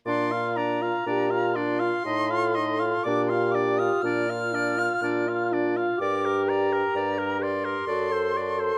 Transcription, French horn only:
X:1
M:3/4
L:1/8
Q:1/4=61
K:Bb
V:1 name="French horn"
z2 G F A A | G2 F4 | G3 z A A |]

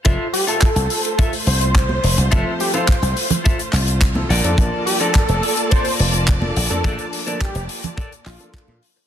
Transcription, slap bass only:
X:1
M:4/4
L:1/16
Q:1/4=106
K:F
V:1 name="Slap bass" clef=bass
F,,, z4 C,, z4 C,,4 F,,, C,, | F,,, z4 C,, z4 C,,4 B,,, F,, | B,,, z4 F,,, z4 F,,,4 B,,, F,, | B,,, z4 F,,, z4 B,,, z2 B,, z2 |]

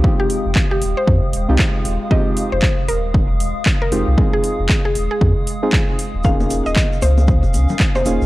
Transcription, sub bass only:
X:1
M:4/4
L:1/16
Q:"Swing 16ths" 1/4=116
K:Fm
V:1 name="Sub bass" clef=bass
z3 F,,, z2 E,,, z F,, z E,,, C,, z2 E,,, z | z3 F,,, z2 E,,,3 F,,, E,,, z3 F,,, C,, | z3 F,,, z2 E,,, z F,, z6 E,,,- | E,,,3 E,,, z2 D,,3 E,,, D,, z3 E,,, B,,, |]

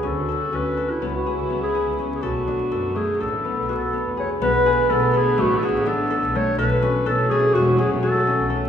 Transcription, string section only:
X:1
M:9/8
L:1/8
Q:3/8=83
K:Bdor
V:1 name="String section"
[D,CF]4 [C,B,E]4- [C,B,E] | [D,A,]8- [D,A,] | [D,A,B,]8- [D,A,B,] | [E,F,A,]8- [E,F,A,] |]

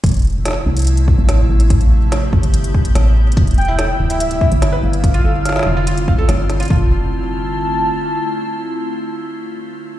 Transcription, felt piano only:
X:1
M:4/4
L:1/16
Q:1/4=144
K:Flyd
V:1 name="Felt piano"
z16 | z16 | z3 E A z2 E E E E z E B z2 | z F A z2 E F F F z f A F z2 F |
F2 z12 z2 | z16 |]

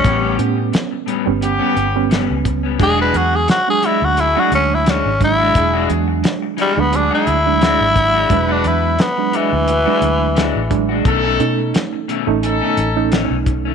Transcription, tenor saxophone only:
X:1
M:4/4
L:1/16
Q:"Swing 16ths" 1/4=87
K:Emix
V:1 name="Tenor saxophone"
C2 z12 z2 | G B F G F G E F E F C E C2 E2- | E2 z4 =G, B, D E6- E- | E D E2 B,2 E,8- E,2 |
z16 |]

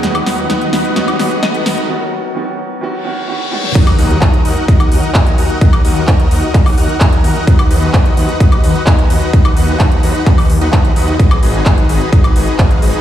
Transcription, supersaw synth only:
X:1
M:4/4
L:1/16
Q:1/4=129
K:Ebm
V:1 name="Supersaw synth"
[^D^F=B^d^f]2 [DFBdf]2 [DFBdf]2 [DFBdf]2 [DFBdf]2 [DFBdf]2 [DFBdf]2 [DFBdf]2 | z16 | [EGBeg]2 [EGBeg]2 [EGBeb]2 [EGBeg]2 [EGBeg]2 [EGBeg]2 [GB]2 [EGBeg]2 | [Ee]2 [EGBeg]2 [EGBb]2 [EGBeg]2 [Ee]2 [EGBeg]2 [EGBea]2 [EGBeg]2 |
[^D^F=B]2 [DFB^d^f]2 [DFBdf]2 [DFBdf]2 [DFBdf]2 [DFBdf]2 [DFBda]2 [DFBdf]2 | [^D^F=B^d^f]2 [DFBdf]2 [DFBdf]2 [DFBdf]2 [DFBdf]2 z [DFBdf] [DFBdf]2 [DFBdf]2 | [EGAce]2 [EGAce]2 [EGAcg]2 [EGAce]2 [EAe]2 [EGAce]2 [EGAcf]2 [EGAce]2 |]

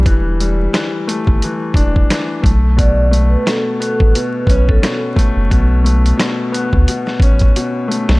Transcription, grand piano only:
X:1
M:4/4
L:1/8
Q:"Swing 16ths" 1/4=88
K:Bphr
V:1 name="Grand piano" clef=bass
[E,G,D] G, E, A, E, D E, A, | B,, A, B,, B, B,, ^C B,, A, | B,, A, B,, B, B,, ^C B,, A, |]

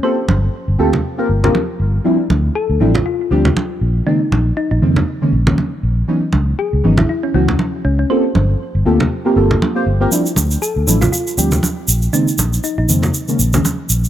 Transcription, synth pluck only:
X:1
M:4/4
L:1/16
Q:"Swing 16ths" 1/4=119
K:Bblyd
V:1 name="Synth pluck"
c3 z12 z | z4 A3 F F z6 z | _E z3 E E z8 z2 | z4 ^G3 E E ^C C z3 C C |
c3 z12 z | z4 A3 F F z6 z | _E z3 E E z8 z2 |]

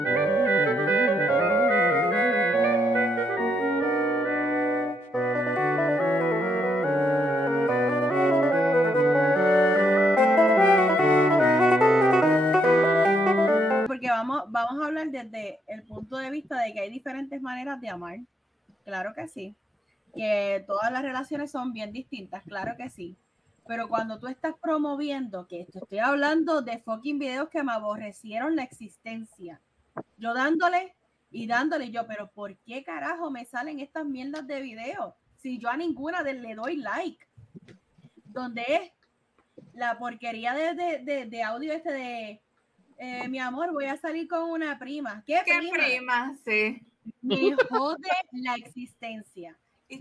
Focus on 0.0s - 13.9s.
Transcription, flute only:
X:1
M:3/4
L:1/16
Q:1/4=144
K:Bm
V:1 name="Flute"
d12 | ^e12 | f8 f4 | f4 f6 z2 |
B2 d d f2 e d c2 B A | ^A2 B2 c6 A2 | B2 d d f2 e d c2 B A | B2 c2 d8 |
[K:Em] c2 e e g2 f e f3 e | ^d2 f f a2 g f d3 f | B2 e e g2 f e d2 c2 |]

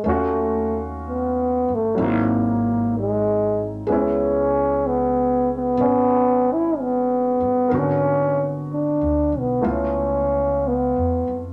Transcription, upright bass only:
X:1
M:4/4
L:1/8
Q:"Swing" 1/4=62
K:C#phr
V:1 name="Upright bass" clef=bass
^D,,3 =G,,, ^G,,,4 | C,,4 G,,,3 =G,,, | G,,,2- (3G,,, D,, B,,, C,,2- (3C,, E,, ^E,, |]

